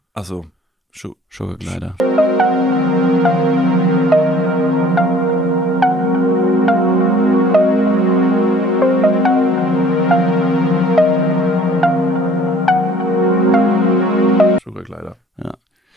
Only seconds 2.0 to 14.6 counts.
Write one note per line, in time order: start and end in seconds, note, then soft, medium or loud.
2.00 2.36 F#3 medium
2.00 2.36 G#3 medium
2.00 5.78 C4 medium
2.00 2.36 F#4 medium
2.00 9.21 A#4 medium
2.00 2.17 C5 medium
2.18 2.38 D#5 medium
2.39 5.79 D#3 medium
2.39 5.79 F3 medium
2.39 5.79 F#3 medium
2.39 2.80 F#5 loud
3.25 4.07 F5 medium
4.12 4.52 D#5 loud
4.97 5.79 F5 medium
5.82 9.22 F#3 medium
5.82 9.22 G#3 medium
5.82 12.64 C4 medium
5.82 9.22 F#4 medium
5.82 6.23 F#5 loud
6.68 7.50 F5 loud
7.54 7.94 D#5 loud
8.82 9.02 C5 medium
9.04 9.24 D#5 medium
9.25 12.65 D#3 medium
9.25 12.65 F3 medium
9.25 12.65 F#3 medium
9.25 12.65 A#4 medium
9.25 9.66 F#5 loud
10.11 10.93 F5 medium
10.98 11.37 D#5 loud
11.83 12.64 F5 medium
12.68 14.58 F#3 medium
12.68 14.58 G#3 medium
12.68 14.58 C4 medium
12.68 14.58 F#4 medium
12.68 14.58 A#4 medium
12.68 13.08 F#5 loud
13.54 14.36 F5 loud
14.40 14.58 D#5 loud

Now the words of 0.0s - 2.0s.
Achso. Sugar Glider.